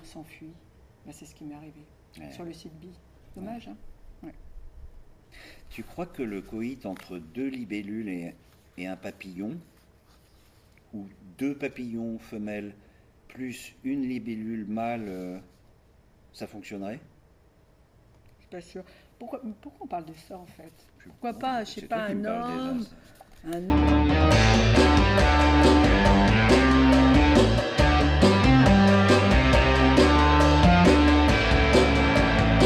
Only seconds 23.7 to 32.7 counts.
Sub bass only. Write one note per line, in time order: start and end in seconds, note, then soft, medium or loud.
23.70 24.06 D2 loud
24.10 24.30 D#2 loud
24.32 24.52 A1 loud
24.54 24.74 A1 medium
24.76 24.96 D2 loud
24.97 25.17 G2 loud
25.20 25.80 D2 loud
25.84 26.25 G1 loud
26.28 26.48 A1 loud
26.50 27.11 C2 loud
27.14 27.34 D2 medium
27.35 27.56 A1 medium
27.79 28.00 D2 loud
28.01 28.22 D2 medium
28.22 28.43 G2 loud
28.44 28.65 C3 loud
28.66 29.28 G2 loud
29.31 29.52 C2 loud
29.53 29.94 C2 loud
29.98 30.59 D2 loud
30.63 30.83 F2 loud
30.86 31.26 D2 loud
31.29 31.48 A1 loud
31.51 32.07 C#2 medium
32.17 32.35 A1 loud
32.39 32.65 A1 medium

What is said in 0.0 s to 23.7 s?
s'enfuit. Ben, c'est ce qui m'est arrivé Ouais. sur le site B. Dommage, hein Tu crois que le coït entre deux libellules et, et un papillon, ou deux papillons femelles plus une libellule mâle, euh, ça fonctionnerait? Pas sûre. Pourquoi, pourquoi on parle de ça en fait? Pourquoi pas, je sais pas, un homme, un